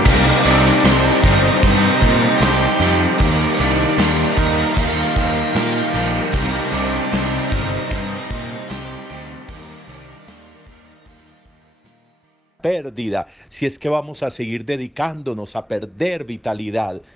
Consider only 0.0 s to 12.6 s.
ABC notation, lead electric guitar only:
X:1
M:4/4
L:1/16
Q:1/4=76
K:Cm
V:1 name="Lead electric guitar"
B,2 D4 E2 E4 G3 z | B,2 D4 E2 F4 F3 z | B,2 D4 E2 E4 G3 z | B,2 D4- D E F6 z2 |]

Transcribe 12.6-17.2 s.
pérdida, si es que vamos a seguir dedicándonos a perder vitalidad